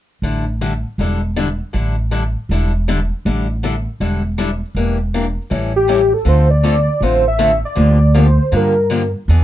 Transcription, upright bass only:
0.22 0.83 A1 medium
0.98 1.59 E1 medium
1.74 2.34 A1 medium
2.49 3.09 E1 medium
3.25 3.85 A1 medium
4.00 4.61 E1 medium
4.75 5.35 E1 medium
5.51 6.11 A1 medium
6.25 6.86 D2 medium
7.01 7.61 A1 medium
7.77 8.37 D2 medium
8.52 9.13 G2 medium
9.28 9.44 E2 medium

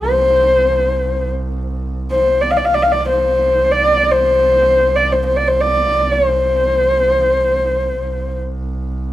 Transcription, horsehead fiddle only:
0.00 1.30 C5 medium
2.12 2.43 C5 medium
2.41 2.52 D5 medium
2.51 2.59 F5 medium
2.57 2.67 D5 medium
2.65 2.76 F5 medium
2.74 2.84 D5 medium
2.83 2.93 F5 medium
2.92 3.07 D5 medium
3.08 3.73 C5 medium
3.71 4.12 D5 medium
4.11 4.97 C5 medium
4.96 5.14 D5 medium
5.12 5.23 C5 medium
5.26 5.38 C5 medium
5.36 5.49 D5 medium
5.48 5.62 C5 medium
5.61 6.13 D5 medium
6.12 8.40 C5 medium

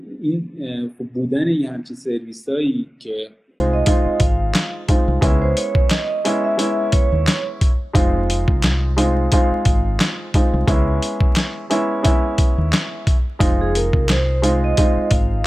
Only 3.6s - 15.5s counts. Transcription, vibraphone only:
3.73 4.18 D#5 medium
4.20 4.70 F5 medium
5.42 5.55 C5 medium
5.57 5.87 C#5 medium
5.90 6.40 D#5 medium
6.44 6.90 E5 medium
6.92 7.42 C#5 medium
13.61 13.74 G#4 medium
13.76 14.06 A#4 medium
14.10 14.59 C5 medium
14.64 15.09 D#5 medium
15.10 15.46 F5 medium

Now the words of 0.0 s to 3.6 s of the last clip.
این خب بودن یه همچین سرویس هایی که